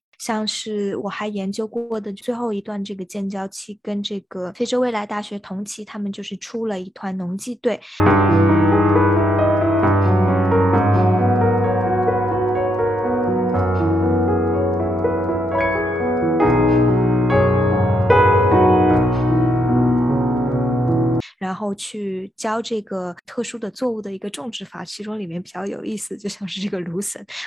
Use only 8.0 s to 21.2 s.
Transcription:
<<
  \new Staff \with { instrumentName = "Grand piano" } { \time 3/4 \key b \major \tempo 4 = 67 r2. | r2. | r2 <e'' b'' gis''' cis''''>4 | <dis' gis'>4 <gis' cis''>4 <gis' b'>8 <dis' fis'>8~ |
<dis' fis'>2~ <dis' fis'>8 r8 | }
  \new Staff \with { instrumentName = "Grand piano" } { \time 3/4 \key b \major g,16 e16 dis'16 gis'16 b'16 e'16 dis''16 e'16 g,16 fis16 des'16 bes'16 | gis,16 fis16 b16 ais'16 cis''16 fis'16 b'16 fis'16 cis''16 ais'16 b16 fis16 | fis,16 e16 b16 gis'16 cis''16 e'16 b'16 e'16 cis''16 gis'16 b16 e16 | b,,8 fis8 fis,8 gis,8 fis,8 fis8 |
b,,8 e8 b,8 cis8 b,8 e8 | }
>>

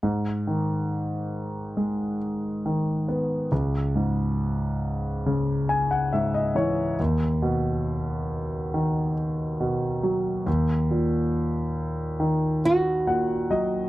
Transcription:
<<
  \new Staff \with { instrumentName = "Nylon-string guitar" } { \time 4/4 \key gis \minor \tempo 4 = 69 r1 | r1 | r1 | r2 r8 fis'4. | }
  \new Staff \with { instrumentName = "Grand piano" } { \time 4/4 \key gis \minor r1 | r2 r8 gis''16 fis''16 e''16 dis''16 cis''8 | r1 | r2. fis''8 dis''8 | }
  \new Staff \with { instrumentName = "Grand piano" } { \clef bass \time 4/4 \key gis \minor gis,8 dis4. gis4 dis8 b8 | cis,8 gis,4. cis4 gis,8 e8 | dis,8 b,4. dis4 b,8 fis8 | dis,8 ais,4. dis4 ais,8 fis8 | }
>>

